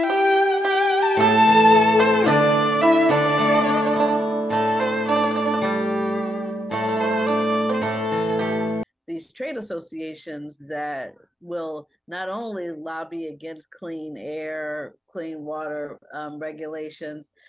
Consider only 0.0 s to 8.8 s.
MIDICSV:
0, 0, Header, 1, 6, 480
1, 0, Start_track
1, 0, Tempo, 549954
1, 71, Time_signature, 2, 2, 24, 8
1, 2950, Tempo, 557103
1, 7648, End_track
2, 0, Start_track
2, 0, Title_t, "Dizi"
2, 0, Program_c, 0, 73
2, 0, Note_on_c, 0, 76, 74
2, 79, Note_on_c, 0, 79, 87
2, 92, Note_off_c, 0, 76, 0
2, 559, Note_off_c, 0, 79, 0
2, 565, Note_on_c, 0, 79, 81
2, 1048, Note_on_c, 0, 81, 94
2, 1061, Note_off_c, 0, 79, 0
2, 2000, Note_on_c, 0, 74, 77
2, 2013, Note_off_c, 0, 81, 0
2, 2468, Note_on_c, 0, 79, 76
2, 2481, Note_off_c, 0, 74, 0
2, 2501, Note_on_c, 0, 76, 82
2, 2510, Note_off_c, 0, 79, 0
2, 2698, Note_off_c, 0, 76, 0
2, 2704, Note_on_c, 0, 74, 89
2, 3645, Note_off_c, 0, 74, 0
2, 7648, End_track
3, 0, Start_track
3, 0, Title_t, "Erhu"
3, 0, Program_c, 1, 110
3, 30, Note_on_c, 1, 79, 101
3, 520, Note_off_c, 1, 79, 0
3, 525, Note_on_c, 1, 79, 103
3, 893, Note_on_c, 1, 81, 99
3, 906, Note_off_c, 1, 79, 0
3, 1018, Note_off_c, 1, 81, 0
3, 1023, Note_on_c, 1, 81, 125
3, 1740, Note_on_c, 1, 72, 96
3, 1753, Note_off_c, 1, 81, 0
3, 1968, Note_on_c, 1, 74, 106
3, 1981, Note_off_c, 1, 72, 0
3, 2454, Note_on_c, 1, 76, 108
3, 2467, Note_off_c, 1, 74, 0
3, 2702, Note_on_c, 1, 74, 102
3, 2715, Note_off_c, 1, 76, 0
3, 3679, Note_off_c, 1, 74, 0
3, 3925, Note_on_c, 1, 69, 84
3, 4169, Note_on_c, 1, 72, 81
3, 4182, Note_off_c, 1, 69, 0
3, 4409, Note_off_c, 1, 72, 0
3, 4419, Note_on_c, 1, 74, 88
3, 4636, Note_off_c, 1, 74, 0
3, 4667, Note_on_c, 1, 74, 72
3, 4890, Note_on_c, 1, 67, 75
3, 4903, Note_off_c, 1, 74, 0
3, 5593, Note_off_c, 1, 67, 0
3, 5823, Note_on_c, 1, 69, 82
3, 6071, Note_on_c, 1, 72, 77
3, 6084, Note_off_c, 1, 69, 0
3, 6296, Note_on_c, 1, 74, 91
3, 6309, Note_off_c, 1, 72, 0
3, 6703, Note_off_c, 1, 74, 0
3, 6708, Note_on_c, 1, 72, 50
3, 6780, Note_on_c, 1, 69, 81
3, 6793, Note_off_c, 1, 72, 0
3, 7505, Note_off_c, 1, 69, 0
3, 7648, End_track
4, 0, Start_track
4, 0, Title_t, "Horsehead fiddle"
4, 0, Program_c, 2, 110
4, 81, Note_on_c, 2, 67, 77
4, 526, Note_off_c, 2, 67, 0
4, 556, Note_on_c, 2, 67, 90
4, 1037, Note_on_c, 2, 69, 94
4, 1050, Note_off_c, 2, 67, 0
4, 1977, Note_on_c, 2, 62, 77
4, 1990, Note_off_c, 2, 69, 0
4, 2461, Note_off_c, 2, 62, 0
4, 2466, Note_on_c, 2, 64, 90
4, 2704, Note_on_c, 2, 62, 84
4, 2717, Note_off_c, 2, 64, 0
4, 3680, Note_off_c, 2, 62, 0
4, 7648, End_track
5, 0, Start_track
5, 0, Title_t, "Pipa"
5, 0, Program_c, 3, 105
5, 84, Note_on_c, 3, 67, 88
5, 528, Note_off_c, 3, 67, 0
5, 564, Note_on_c, 3, 67, 80
5, 1008, Note_off_c, 3, 67, 0
5, 1051, Note_on_c, 3, 69, 89
5, 1723, Note_off_c, 3, 69, 0
5, 1753, Note_on_c, 3, 60, 79
5, 1974, Note_off_c, 3, 60, 0
5, 1987, Note_on_c, 3, 62, 89
5, 2433, Note_off_c, 3, 62, 0
5, 2468, Note_on_c, 3, 64, 83
5, 2691, Note_off_c, 3, 64, 0
5, 2713, Note_on_c, 3, 62, 76
5, 2750, Note_off_c, 3, 62, 0
5, 2760, Note_on_c, 3, 62, 51
5, 2826, Note_off_c, 3, 62, 0
5, 2835, Note_on_c, 3, 62, 56
5, 2866, Note_off_c, 3, 62, 0
5, 2877, Note_on_c, 3, 62, 44
5, 2937, Note_off_c, 3, 62, 0
5, 2948, Note_on_c, 3, 62, 57
5, 3003, Note_off_c, 3, 62, 0
5, 3013, Note_on_c, 3, 62, 45
5, 3081, Note_off_c, 3, 62, 0
5, 3090, Note_on_c, 3, 62, 54
5, 3143, Note_off_c, 3, 62, 0
5, 3153, Note_on_c, 3, 62, 48
5, 3209, Note_off_c, 3, 62, 0
5, 3220, Note_on_c, 3, 62, 45
5, 3274, Note_off_c, 3, 62, 0
5, 3284, Note_on_c, 3, 62, 47
5, 3348, Note_off_c, 3, 62, 0
5, 3365, Note_on_c, 3, 62, 50
5, 3422, Note_off_c, 3, 62, 0
5, 3431, Note_on_c, 3, 62, 44
5, 3472, Note_off_c, 3, 62, 0
5, 3483, Note_on_c, 3, 62, 63
5, 3543, Note_off_c, 3, 62, 0
5, 3553, Note_on_c, 3, 62, 54
5, 3614, Note_off_c, 3, 62, 0
5, 3939, Note_on_c, 3, 57, 72
5, 4160, Note_off_c, 3, 57, 0
5, 4184, Note_on_c, 3, 60, 65
5, 4400, Note_off_c, 3, 60, 0
5, 4420, Note_on_c, 3, 62, 72
5, 4474, Note_off_c, 3, 62, 0
5, 4485, Note_on_c, 3, 62, 53
5, 4539, Note_off_c, 3, 62, 0
5, 4550, Note_on_c, 3, 62, 60
5, 4603, Note_off_c, 3, 62, 0
5, 4614, Note_on_c, 3, 62, 46
5, 4646, Note_off_c, 3, 62, 0
5, 4657, Note_on_c, 3, 62, 62
5, 4719, Note_off_c, 3, 62, 0
5, 4738, Note_on_c, 3, 62, 49
5, 4792, Note_off_c, 3, 62, 0
5, 4809, Note_on_c, 3, 62, 62
5, 4860, Note_off_c, 3, 62, 0
5, 4903, Note_on_c, 3, 55, 63
5, 5565, Note_off_c, 3, 55, 0
5, 5838, Note_on_c, 3, 57, 55
5, 5894, Note_off_c, 3, 57, 0
5, 5926, Note_on_c, 3, 57, 41
5, 5961, Note_off_c, 3, 57, 0
5, 5972, Note_on_c, 3, 57, 53
5, 6024, Note_off_c, 3, 57, 0
5, 6040, Note_on_c, 3, 57, 45
5, 6087, Note_off_c, 3, 57, 0
5, 6098, Note_on_c, 3, 57, 48
5, 6150, Note_off_c, 3, 57, 0
5, 6164, Note_on_c, 3, 57, 41
5, 6215, Note_off_c, 3, 57, 0
5, 6232, Note_on_c, 3, 57, 49
5, 6281, Note_off_c, 3, 57, 0
5, 6312, Note_on_c, 3, 62, 59
5, 6639, Note_off_c, 3, 62, 0
5, 6667, Note_on_c, 3, 60, 55
5, 6775, Note_off_c, 3, 60, 0
5, 6783, Note_on_c, 3, 57, 65
5, 7229, Note_off_c, 3, 57, 0
5, 7267, Note_on_c, 3, 67, 68
5, 7491, Note_off_c, 3, 67, 0
5, 7648, End_track
6, 0, Start_track
6, 0, Title_t, "Guzheng"
6, 0, Program_c, 4, 107
6, 1018, Note_on_c, 4, 45, 64
6, 1280, Note_on_c, 4, 52, 45
6, 1516, Note_on_c, 4, 57, 43
6, 1974, Note_on_c, 4, 50, 67
6, 1980, Note_off_c, 4, 45, 0
6, 2230, Note_off_c, 4, 52, 0
6, 2469, Note_off_c, 4, 57, 0
6, 2686, Note_off_c, 4, 50, 0
6, 2697, Note_on_c, 4, 50, 68
6, 2957, Note_on_c, 4, 57, 52
6, 3199, Note_on_c, 4, 62, 54
6, 3448, Note_on_c, 4, 64, 47
6, 3917, Note_on_c, 4, 45, 56
6, 3931, Note_off_c, 4, 57, 0
6, 4165, Note_off_c, 4, 50, 0
6, 4174, Note_off_c, 4, 62, 0
6, 4416, Note_off_c, 4, 64, 0
6, 4875, Note_on_c, 4, 55, 57
6, 5350, Note_off_c, 4, 45, 0
6, 5820, Note_on_c, 4, 45, 57
6, 6300, Note_off_c, 4, 55, 0
6, 6760, Note_off_c, 4, 45, 0
6, 6770, Note_on_c, 4, 45, 56
6, 7029, Note_on_c, 4, 52, 40
6, 7273, Note_on_c, 4, 57, 35
6, 7648, Note_off_c, 4, 45, 0
6, 7648, Note_off_c, 4, 52, 0
6, 7648, Note_off_c, 4, 57, 0
6, 7648, End_track
0, 0, End_of_file